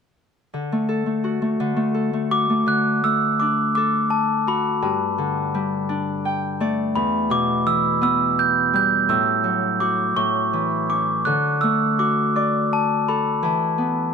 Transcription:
0.54 D3
0.72 A3
0.89 A4
1.06 A3
1.24 F#4
1.42 A3
1.60 D3
1.76 A3
1.94 A4
2.13 A3
2.31 F#4 D6
2.50 A3
2.66 D3 F#6
3.04 A3 E6
3.40 D4 D6
3.75 A4 D6
4.10 A5
4.47 F#4 B5
4.82 G2 A5
5.18 D3
5.54 G3
5.89 D4
6.25 G5
6.60 A3 D5
6.96 E2 B5
7.30 B2 D6
7.66 E3 E6
8.01 B3 E6
8.39 G6
8.73 G3 G6
9.09 A2 E6
9.44 F#3
9.80 F#4 D6
10.16 A2 C#6
10.53 E3
10.89 C#4 D6
11.25 D3 F#6
11.61 A3 E6
11.99 F#4 D6
12.36 D5 D6
12.73 A5
13.08 A4 B5
13.43 E3 A5
13.78 B3

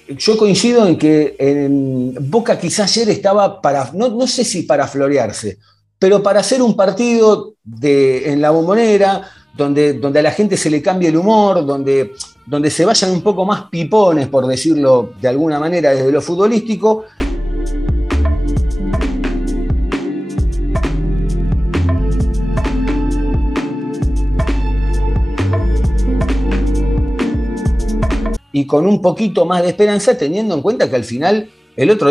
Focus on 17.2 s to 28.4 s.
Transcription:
Already playing: D1 D4 F4 A4
17.21 snare, shaker
17.67 shaker
17.89 kick
18.12 D2, snare, shaker
18.25 low woodblock
18.34 F1
18.48 shaker
18.57 D1 G4, kick, shaker
18.71 shaker
18.79 G3
18.93 kick, low woodblock, shaker
18.98 C4
19.02 snare, shaker
19.25 snare
19.48 shaker
19.70 kick
19.93 snare, shaker
20.30 shaker
20.38 F1 C4 A4 A5, kick, shaker
20.53 shaker
20.75 kick, low woodblock, shaker
20.84 D#3, snare, shaker
21.03 G3
21.29 shaker
21.52 kick
21.75 F2, snare, shaker
21.89 low woodblock
21.97 G1
22.12 shaker
22.20 F1 A3, kick, shaker
22.34 shaker
22.57 kick, low woodblock, shaker
22.66 snare, shaker
22.88 D4, snare
23.11 shaker
23.34 kick
23.57 snare, shaker
23.94 shaker
24.02 G1 G3 D4 F4 A4 A#4, kick, shaker
24.16 shaker
24.39 kick, low woodblock, shaker
24.48 snare, shaker
24.94 shaker
25.16 kick
25.39 G2, snare, shaker
25.53 low woodblock
25.61 A1
25.76 shaker
25.84 G1, kick, shaker
25.98 shaker
26.07 C4
26.21 kick, low woodblock, shaker
26.30 snare, shaker
26.53 snare
26.67 shaker
26.75 shaker
26.98 kick
27.20 A#3, snare, shaker
27.34 kick
27.57 shaker
27.65 D#1 D4 G4, kick, shaker
27.80 shaker
27.88 A3, cabasa
28.02 kick, low woodblock, shaker
28.12 snare, shaker
28.25 low woodblock

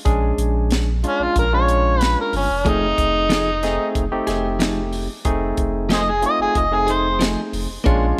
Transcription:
0.05 A#1 G#3 C#4 D4 G#4, kick, closed hi-hat
0.38 A#1, closed hi-hat
0.71 snare, closed hi-hat
1.03 G#3 C#4 D4 F4, closed hi-hat
1.19 A#1 F4
1.36 A#1 A#4, kick, closed hi-hat
1.53 G#3 C#4 D4 F4 C#5
1.69 closed hi-hat
2.01 B4, snare, closed hi-hat
2.21 A#4
2.33 G1 C#4, open hi-hat
2.50 F1
2.65 F1 F3 A3 C4 D#4 G#4, kick, closed hi-hat
2.98 F1, kick, closed hi-hat
3.29 F3 A3 D#4 G#4, snare, closed hi-hat
3.63 A3 C4 D#4 G#4, snare, closed hi-hat
3.95 F1, kick, closed hi-hat
4.11 F1 A3 C4 D#4 G4
4.27 F1 A3 D#4 G#4, snare, closed hi-hat
4.59 F3 A3 D#4 G#4, snare, closed hi-hat
4.93 open hi-hat
5.25 F1 A3 C4 D#4 G#4, kick, closed hi-hat
5.57 F1, kick, closed hi-hat
5.89 F3 A3 D#4 G#4, snare, closed hi-hat
5.94 G#4 C5 D#5
6.10 G#4
6.22 A3 C4 D#4 F4, closed hi-hat
6.26 D#5
6.39 F1 G#4
6.55 F1 D#5, kick, closed hi-hat
6.72 A3 C4 D#4 G#4
6.87 A3 D#4 G#4, closed hi-hat
6.91 C5
7.19 F3 A3 D#4 G#4, snare, closed hi-hat
7.53 F1, open hi-hat
7.69 F1
7.84 A#1 G#3 A#3 C#4 D4 F4 G#4 C#5, kick, closed hi-hat

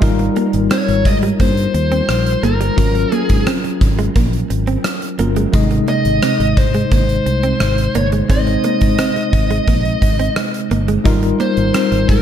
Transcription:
0.01 G#1 G3 D#4 F4 A#4, kick, closed hi-hat
0.19 muted clean electric guitar stroke, closed hi-hat
0.36 A#3, closed hi-hat
0.53 G#1, closed hi-hat
0.71 C4 C#5, cross-stick, closed hi-hat
0.88 G#1, muted clean electric guitar stroke, closed hi-hat
1.05 G#2 D#5, kick, closed hi-hat
1.22 G3, closed hi-hat
1.40 G2 A#3 C5, kick, closed hi-hat
1.57 closed hi-hat
1.74 D#2, muted clean electric guitar stroke, closed hi-hat
1.92 C4, closed hi-hat
2.09 A#1, muted clean electric guitar stroke, cross-stick, closed hi-hat
2.27 closed hi-hat
2.43 G1 A#3 A#4, closed hi-hat
2.61 G3, closed hi-hat
2.77 G#1 F#3 C#4 F4 A#4, kick, closed hi-hat
2.95 muted clean electric guitar stroke, closed hi-hat
3.12 A#3 G#4, closed hi-hat
3.29 G#2, kick, closed hi-hat
3.47 C4, cross-stick, closed hi-hat
3.64 muted clean electric guitar stroke, closed hi-hat
3.81 G#1, kick, closed hi-hat
3.98 G#3, closed hi-hat
4.16 A#1 A#3, kick, closed hi-hat
4.33 closed hi-hat
4.50 G#1, muted clean electric guitar stroke, closed hi-hat
4.67 C4, closed hi-hat
4.84 muted clean electric guitar stroke, cross-stick, closed hi-hat
5.02 closed hi-hat
5.19 G1 F#3 A#3 C#4 F4 A#4, closed hi-hat
5.36 G#3, closed hi-hat
5.53 G#1 C3 G#3 D#4 D#5, kick, closed hi-hat
5.71 muted clean electric guitar stroke, closed hi-hat
5.88 A#3 D#5, closed hi-hat
6.05 G#1, closed hi-hat
6.22 C4, cross-stick, closed hi-hat
6.40 G#1, muted clean electric guitar stroke, closed hi-hat
6.57 G#2 C5, kick, closed hi-hat
6.74 G#3, closed hi-hat
6.91 G#1 A#3 C5, kick, closed hi-hat
7.09 closed hi-hat
7.26 C2, muted clean electric guitar stroke, closed hi-hat
7.43 C4, closed hi-hat
7.60 G#1, muted clean electric guitar stroke, cross-stick, closed hi-hat
7.78 closed hi-hat
7.95 G1 A#3 C#5, closed hi-hat
8.12 G#3, closed hi-hat
8.29 G#1 G#3 C4 D#4 C5 D#5, kick, closed hi-hat
8.47 muted clean electric guitar stroke, closed hi-hat
8.64 A#3, closed hi-hat
8.81 G#2, kick, closed hi-hat
8.98 C4, cross-stick, closed hi-hat
9.16 muted clean electric guitar stroke, closed hi-hat
9.33 G#1, kick, closed hi-hat
9.50 G#3, closed hi-hat
9.67 A#1 A#3, kick, closed hi-hat
9.85 closed hi-hat
10.02 G#1, muted clean electric guitar stroke, kick, closed hi-hat
10.19 C4, closed hi-hat
10.36 muted clean electric guitar stroke, cross-stick, closed hi-hat
10.54 closed hi-hat
10.71 G1 A#3, closed hi-hat
10.88 G#3, closed hi-hat
11.04 G#1 G3 D#4 F4 A#4, kick, closed hi-hat
11.23 muted clean electric guitar stroke, closed hi-hat
11.40 A#3 C5, closed hi-hat
11.57 G#1, closed hi-hat
11.74 C4, cross-stick, closed hi-hat
11.92 G#1, muted clean electric guitar stroke, closed hi-hat
12.09 G#2 A#4, kick, closed hi-hat

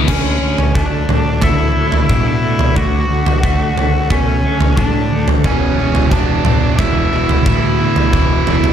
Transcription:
0.08 D2 D3 C#4 C#5, kick, floor tom, crash
0.42 D2
0.58 floor tom
0.75 D2 A3 D4 D5, kick
1.09 D2 D4, floor tom, mid tom
1.41 D2 A3 E4 E5, kick, floor tom
1.76 D2 F#3
1.92 floor tom
2.09 B2 D4, kick, mid tom
2.43 A3
2.59 floor tom
2.76 D2 D3 F#4 F#5, kick, floor tom
3.09 D2
3.26 floor tom
3.43 D2 A3, kick
3.77 floor tom
4.10 B2 A3 C#4 C#5, kick, floor tom
4.43 D2 F#3
4.61 floor tom
4.77 A2 D4 D5, kick, mid tom
5.11 D2 A3
5.28 floor tom
5.44 E1 E2 B2 E3 C#4 C#5, kick, floor tom
5.78 E1 E2 B2 E3
5.95 floor tom
6.11 E1 E2 B2 E3 D4 D5, kick
6.45 E1 E2 B2 E3, floor tom, mid tom
6.78 E1 E2 B2 E3 E4 E5, kick, floor tom
7.12 E1 E2 B2 E3
7.29 floor tom
7.46 D2 E2 B2 E3, kick, mid tom
7.79 E2 B2 E3
7.96 floor tom
8.13 E1 E2 B2 E3, kick, floor tom
8.47 E1 E2 B2 E3, floor tom
8.64 floor tom

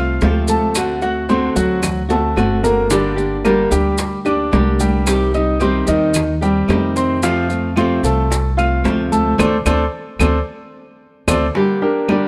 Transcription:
Already playing: C2 A3 C4 F4 F5 F6
0.21 D2 C3 F3 A3 C4 F4, high bongo, low bongo, high conga, maracas
0.48 A3 A4 A5, high conga, maracas
0.75 D3 A3 C4 F#4, high bongo, high conga, claves, maracas
1.02 A3 C4 F#4 F#5 F#6, high bongo, high conga, maracas
1.29 D3 A3 C4 F#4 C5 C6, high bongo, high conga, maracas
1.56 D2 F#3 A3 C4 F#4 F#5, high bongo, maracas
1.82 muted nylon-string guitar stroke, high bongo, high conga, low conga, claves, maracas
2.09 A3 C4 F#4 A4 A5, high bongo, high conga, maracas
2.36 G1 D3 A3 C4 F#4, high bongo, high conga, claves, maracas
2.63 A#3 A#4 A#5, low bongo, high conga, maracas
2.90 D3 G3 A#3 D4 G4 D5, high bongo, high conga, maracas
3.16 A#3 D4 G4, high conga, maracas
3.44 D3 G3 A#3 D4 G4 A#4 A#5, high bongo, high conga, claves, maracas
3.71 D2 G3 A#3 D4 G4 G5, high conga, maracas
3.98 muted nylon-string guitar stroke, high bongo, high conga, maracas
4.25 A#3 D4 G4 D5 D6, high conga, claves, maracas
4.51 C2 D3 G3 A#3 D4 G4, high bongo, low bongo, high conga, maracas
4.80 G3 G4 G5, high conga, maracas
5.06 C3 D#3 G3 C4 G4, high bongo, high conga, claves, maracas
5.34 G3 C4 D#4 G4 D#5 D#6, high bongo, high conga, maracas
5.59 C3 D#3 G3 C4 G4 C5 C6, high bongo, high conga, maracas
5.86 D#2 D#3 G3 C4 D#4 G4 D#5, high bongo, high conga, maracas
6.14 muted nylon-string guitar stroke, high bongo, high conga, low conga, claves, maracas
6.41 G3 C4 G4 G5, high bongo, high conga, maracas
6.68 F2 C3 D#3 G3 C4 G4, high bongo, low bongo, high conga, claves, maracas
6.96 C4 C5 C6, maracas
7.22 C3 F3 A3 C4 F4 F5, high bongo, high conga, maracas
7.49 A3 C4 F4, high conga, maracas
7.76 C3 F3 A3 C4 F4 C5 C6, high bongo, high conga, claves, maracas
8.03 C2 A3 C4 F4 A4 A5, high conga, maracas
8.30 muted nylon-string guitar stroke, high bongo, high conga, maracas
8.57 A3 C4 F4 F5 F6, high conga, claves, maracas
8.84 D2 C3 F3 A3 C4 F4, high bongo, low bongo, high conga, maracas
9.12 A3 A4 A5, high conga, maracas
9.38 D2 A3 C4 D4 A4 C5 D5, high bongo, low conga, claves, maracas
9.66 D2 A3 C4 D4 A4 C5 D5, high bongo, low conga, claves, maracas
10.19 D2 A3 C4 D4 A4 C5 D5, high bongo, low conga, claves, maracas
11.27 D2 A3 C4 D4 A4 C5 D5, high bongo, low conga, claves, maracas
11.54 D3 G3 A#3 D4 G4, high bongo, high conga
11.82 A#3 D4 G4 A#4, high conga
12.08 D3 G3 A#3 D4 G4 A#4 D5, high bongo, high conga, claves

